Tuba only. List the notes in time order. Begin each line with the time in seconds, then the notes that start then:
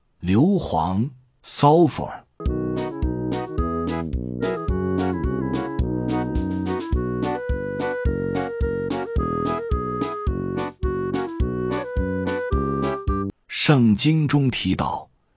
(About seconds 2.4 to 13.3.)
2.45 B1
3.03 B1
3.58 E2
4.13 B1
4.68 F#2
5.24 C2
5.79 B1
6.35 F#2
6.93 B1
7.49 G1
8.05 F#1
8.61 F#1
9.16 E1
9.71 B1
10.27 F#1
10.83 F#1
11.40 B1
11.97 F#2
12.52 C#2
13.08 G2